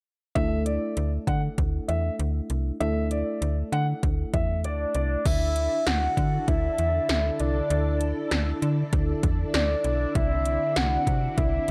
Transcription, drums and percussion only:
0.36 kick, closed hi-hat
0.66 closed hi-hat
0.97 closed hi-hat
1.27 kick, closed hi-hat
1.58 kick, closed hi-hat
1.89 closed hi-hat
2.19 closed hi-hat
2.50 closed hi-hat
2.81 closed hi-hat
3.11 closed hi-hat
3.42 closed hi-hat
3.73 closed hi-hat
4.03 kick, closed hi-hat
4.34 kick, closed hi-hat
4.64 closed hi-hat
4.94 closed hi-hat
5.25 kick, closed hi-hat, crash
5.56 closed hi-hat
5.87 snare, closed hi-hat
6.17 kick, closed hi-hat
6.48 kick, closed hi-hat
6.78 closed hi-hat
7.09 snare, closed hi-hat
7.40 closed hi-hat
7.70 closed hi-hat
8.01 closed hi-hat
8.31 snare, closed hi-hat
8.62 closed hi-hat
8.93 kick, closed hi-hat
9.23 kick, closed hi-hat
9.54 snare, closed hi-hat
9.84 closed hi-hat
10.15 kick, closed hi-hat
10.45 closed hi-hat
10.76 snare, closed hi-hat
11.07 kick, closed hi-hat
11.38 kick, closed hi-hat

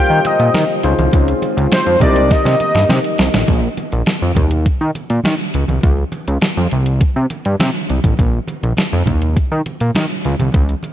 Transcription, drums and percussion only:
0.25 closed hi-hat, muted conga
0.40 closed hi-hat
0.54 snare, closed hi-hat, high conga
0.83 closed hi-hat
0.99 closed hi-hat, high conga
1.11 kick, closed hi-hat, muted conga
1.28 closed hi-hat
1.42 closed hi-hat, muted conga
1.58 closed hi-hat
1.72 snare, closed hi-hat, high conga
1.86 closed hi-hat
2.00 kick, closed hi-hat, low conga
2.16 closed hi-hat
2.31 kick, snare, closed hi-hat, muted conga
2.46 snare, closed hi-hat
2.60 closed hi-hat, muted conga
2.75 snare, closed hi-hat
2.89 snare, closed hi-hat, high conga
3.04 closed hi-hat
3.18 snare, open hi-hat
3.34 snare, closed hi-hat, high conga
3.47 kick, closed hi-hat, muted conga
3.77 closed hi-hat, muted conga
3.92 closed hi-hat
4.06 snare, closed hi-hat, high conga
4.35 kick, closed hi-hat, low conga
4.51 closed hi-hat
4.66 kick, closed hi-hat
4.95 closed hi-hat, muted conga
5.10 closed hi-hat
5.24 snare, closed hi-hat, high conga
5.54 closed hi-hat
5.68 closed hi-hat, high conga
5.81 kick, closed hi-hat, muted conga
6.12 closed hi-hat, muted conga
6.28 closed hi-hat
6.41 snare, closed hi-hat, high conga
6.71 closed hi-hat
6.86 closed hi-hat
7.00 kick, closed hi-hat, muted conga
7.30 closed hi-hat, muted conga
7.45 closed hi-hat
7.60 snare, closed hi-hat, high conga
7.89 closed hi-hat
8.04 kick, closed hi-hat, high conga
8.17 kick, closed hi-hat, muted conga
8.48 closed hi-hat, muted conga
8.63 closed hi-hat
8.77 snare, closed hi-hat, high conga
9.06 kick, closed hi-hat, low conga
9.22 closed hi-hat
9.37 kick, closed hi-hat
9.66 closed hi-hat, muted conga
9.80 closed hi-hat
9.95 snare, closed hi-hat, high conga
10.25 closed hi-hat
10.39 closed hi-hat, high conga
10.52 kick, closed hi-hat, muted conga
10.69 closed hi-hat
10.83 closed hi-hat, muted conga

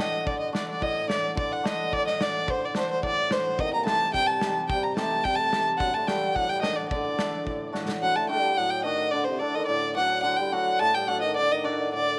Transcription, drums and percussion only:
0.27 kick
0.55 snare
0.82 kick
1.10 snare
1.37 kick
1.66 snare
1.93 kick
2.07 snare
2.21 snare
2.48 kick
2.75 snare
3.03 kick
3.31 snare
3.59 kick
3.87 snare
4.14 kick
4.41 snare
4.70 kick
4.97 snare
5.25 kick
5.53 snare
5.80 kick
6.08 snare
6.36 kick
6.63 snare
6.91 kick
7.19 snare
7.47 kick
7.75 snare
7.89 snare

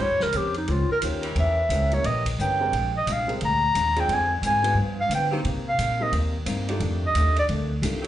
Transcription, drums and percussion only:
0.20 snare
0.33 hi-hat pedal, ride
0.54 ride
0.68 ride
1.02 hi-hat pedal, ride
1.23 ride
1.36 ride
1.70 hi-hat pedal, ride
1.92 ride
2.04 ride
2.26 kick, ride
2.39 hi-hat pedal
2.73 ride
3.07 hi-hat pedal, ride
3.29 ride
3.41 ride
3.75 hi-hat pedal, ride
3.96 ride
4.09 ride
4.43 hi-hat pedal, ride
4.64 ride
5.11 hi-hat pedal, ride
5.45 ride
5.79 hi-hat pedal, ride
6.13 ride
6.46 hi-hat pedal, ride
6.69 ride
6.80 ride
7.15 hi-hat pedal, ride
7.36 ride
7.49 ride
7.83 hi-hat pedal, ride

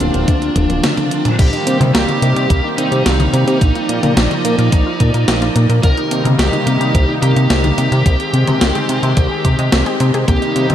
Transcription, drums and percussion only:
0.00 closed hi-hat
0.14 closed hi-hat
0.28 kick, closed hi-hat
0.42 closed hi-hat
0.56 kick, closed hi-hat, high tom
0.70 closed hi-hat, high tom
0.84 snare, closed hi-hat, mid tom
0.97 snare, closed hi-hat, mid tom
1.11 closed hi-hat
1.25 closed hi-hat, mid tom
1.39 kick, closed hi-hat, crash
1.53 closed hi-hat
1.67 closed hi-hat
1.81 closed hi-hat, mid tom
1.95 snare, closed hi-hat
2.09 closed hi-hat, mid tom
2.22 closed hi-hat
2.36 closed hi-hat
2.50 kick, closed hi-hat
2.78 closed hi-hat
2.92 closed hi-hat
3.06 snare, closed hi-hat
3.20 closed hi-hat, mid tom
3.34 closed hi-hat
3.48 closed hi-hat
3.61 kick, closed hi-hat
3.75 closed hi-hat
3.89 closed hi-hat
4.03 closed hi-hat, mid tom
4.17 snare, closed hi-hat
4.31 closed hi-hat, mid tom
4.45 closed hi-hat
4.59 closed hi-hat
4.72 kick, closed hi-hat
5.00 kick, closed hi-hat
5.14 closed hi-hat
5.28 snare, closed hi-hat
5.42 snare, closed hi-hat
5.56 closed hi-hat
5.70 closed hi-hat
5.83 kick, closed hi-hat
5.97 closed hi-hat
6.11 closed hi-hat
6.25 closed hi-hat, mid tom
6.39 snare, closed hi-hat
6.53 closed hi-hat, mid tom
6.67 closed hi-hat
6.81 closed hi-hat
6.95 kick, closed hi-hat
7.23 closed hi-hat
7.36 closed hi-hat
7.50 snare, closed hi-hat
7.64 closed hi-hat, mid tom
7.78 closed hi-hat
7.92 closed hi-hat
8.06 kick, closed hi-hat
8.20 closed hi-hat
8.34 closed hi-hat
8.47 closed hi-hat, mid tom
8.61 snare, closed hi-hat
8.75 closed hi-hat, mid tom
8.89 closed hi-hat
9.03 closed hi-hat
9.17 kick, closed hi-hat
9.45 kick, closed hi-hat
9.59 closed hi-hat
9.72 snare, closed hi-hat
9.86 snare, closed hi-hat
10.00 closed hi-hat
10.14 closed hi-hat
10.28 kick, closed hi-hat
10.42 closed hi-hat
10.56 closed hi-hat
10.70 closed hi-hat, mid tom

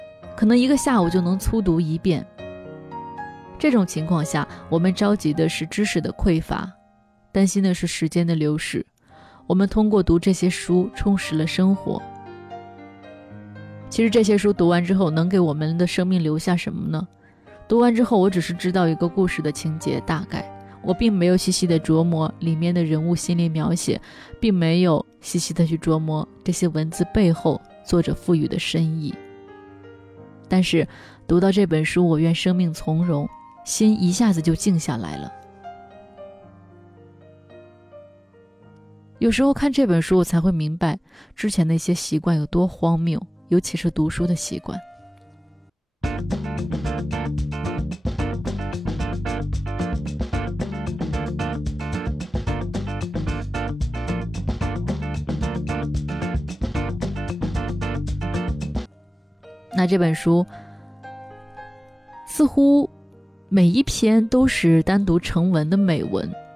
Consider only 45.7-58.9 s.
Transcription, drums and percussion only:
46.04 kick, closed hi-hat, high conga, claves, shekere
46.18 shekere
46.30 snare, closed hi-hat, high conga, shekere
46.44 shekere
46.57 closed hi-hat, high conga, claves, shekere
46.70 snare, high conga, shekere
46.84 kick, closed hi-hat, shekere
46.98 closed hi-hat, shekere
47.11 closed hi-hat, high conga, claves, shekere
47.25 shekere
47.38 kick, closed hi-hat, shekere
47.51 closed hi-hat, claves, shekere
47.63 closed hi-hat, high conga, shekere
47.78 kick, shekere
47.91 closed hi-hat, high conga, claves, shekere
48.05 kick, snare, shekere
48.18 kick, closed hi-hat, high conga, claves, shekere
48.34 shekere
48.46 snare, closed hi-hat, high conga, shekere
48.61 shekere
48.72 closed hi-hat, high conga, claves, shekere
48.86 snare, high conga, shekere
48.98 kick, closed hi-hat, high conga, shekere
49.13 closed hi-hat, shekere
49.26 closed hi-hat, high conga, claves, shekere
49.42 shekere
49.53 kick, closed hi-hat, shekere
49.67 claves, shekere
49.79 closed hi-hat, high conga, shekere
49.93 kick, shekere
50.05 closed hi-hat, high conga, claves, shekere
50.20 kick, snare, shekere
50.33 kick, closed hi-hat, high conga, claves, shekere
50.47 shekere
50.60 snare, closed hi-hat, high conga, shekere
50.74 shekere
50.86 closed hi-hat, high conga, claves, shekere
51.00 snare, high conga, shekere
51.13 kick, closed hi-hat, shekere
51.26 closed hi-hat, shekere
51.39 closed hi-hat, high conga, claves, shekere
51.53 shekere
51.66 kick, closed hi-hat, shekere
51.79 snare, closed hi-hat, claves, shekere
51.92 closed hi-hat, high conga, shekere
52.06 kick, shekere
52.20 snare, closed hi-hat, high conga, claves, shekere
52.34 kick, snare, shekere
52.47 kick, closed hi-hat, high conga, claves, shekere
52.61 shekere
52.74 snare, closed hi-hat, high conga, shekere
52.89 shekere
53.01 closed hi-hat, high conga, claves, shekere
53.15 snare, high conga, shekere
53.27 kick, open hi-hat, shekere
53.42 closed hi-hat, shekere
53.55 closed hi-hat, high conga, claves, shekere
53.68 shekere
53.81 kick, closed hi-hat, shekere
53.95 snare, claves, shekere
54.08 closed hi-hat, high conga, shekere
54.21 shekere
54.34 closed hi-hat, high conga, claves, shekere
54.48 kick, snare, shekere
54.61 kick, closed hi-hat, high conga, claves, shekere
54.76 shekere
54.88 snare, closed hi-hat, high conga, shekere
55.02 shekere
55.14 closed hi-hat, high conga, claves, shekere
55.29 snare, high conga, shekere
55.41 kick, closed hi-hat, high conga, shekere
55.55 closed hi-hat, shekere
55.67 closed hi-hat, claves, shekere
55.83 shekere
55.94 kick, closed hi-hat, shekere
56.08 snare, closed hi-hat, high conga, claves, shekere
56.22 closed hi-hat, high conga, shekere
56.34 kick, shekere
56.48 closed hi-hat, high conga, claves, shekere
56.61 kick, snare, shekere
56.75 kick, closed hi-hat, high conga, claves, shekere
56.89 shekere
57.01 snare, closed hi-hat, high conga, shekere
57.16 shekere
57.28 closed hi-hat, high conga, claves, shekere
57.42 snare, high conga, shekere
57.54 kick, closed hi-hat, shekere
57.68 closed hi-hat, shekere
57.81 closed hi-hat, high conga, claves, shekere
57.95 shekere
58.07 kick, closed hi-hat, shekere
58.21 high conga, claves, shekere
58.34 closed hi-hat, high conga, shekere
58.48 kick, shekere
58.61 closed hi-hat, high conga, claves, shekere
58.75 kick, snare, shekere

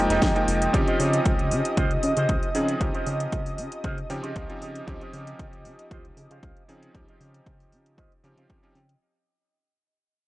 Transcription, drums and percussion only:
0.10 snare, closed hi-hat
0.22 kick, snare, closed hi-hat
0.36 closed hi-hat
0.48 open hi-hat
0.62 closed hi-hat
0.74 kick, closed hi-hat
0.88 closed hi-hat
1.00 open hi-hat
1.13 closed hi-hat
1.25 kick, closed hi-hat
1.39 closed hi-hat
1.51 open hi-hat
1.65 closed hi-hat
1.77 kick, closed hi-hat
1.91 closed hi-hat
2.03 open hi-hat
2.17 closed hi-hat
2.29 kick, closed hi-hat
2.43 closed hi-hat
2.55 open hi-hat
2.68 closed hi-hat
2.81 kick, closed hi-hat
2.95 closed hi-hat
3.06 open hi-hat
3.20 closed hi-hat
3.32 kick, closed hi-hat
3.46 open hi-hat
3.58 open hi-hat
3.72 closed hi-hat
3.84 kick, closed hi-hat
3.98 closed hi-hat
4.10 open hi-hat
4.24 closed hi-hat
4.36 kick, closed hi-hat
4.50 closed hi-hat
4.62 open hi-hat
4.75 closed hi-hat
4.88 kick, closed hi-hat
5.01 closed hi-hat
5.13 open hi-hat
5.27 closed hi-hat
5.39 kick, closed hi-hat
5.53 closed hi-hat
5.65 open hi-hat
5.79 closed hi-hat
5.91 kick, closed hi-hat
6.05 closed hi-hat
6.17 open hi-hat
6.31 closed hi-hat
6.43 kick, closed hi-hat
6.57 closed hi-hat
6.69 open hi-hat
6.83 closed hi-hat
6.95 kick, closed hi-hat
7.08 closed hi-hat
7.21 open hi-hat
7.34 closed hi-hat
7.46 kick, closed hi-hat
7.60 open hi-hat
7.72 open hi-hat
7.86 closed hi-hat
7.98 kick, closed hi-hat
8.12 closed hi-hat
8.24 open hi-hat
8.38 closed hi-hat
8.50 kick, closed hi-hat
8.63 closed hi-hat
8.75 open hi-hat
8.89 closed hi-hat

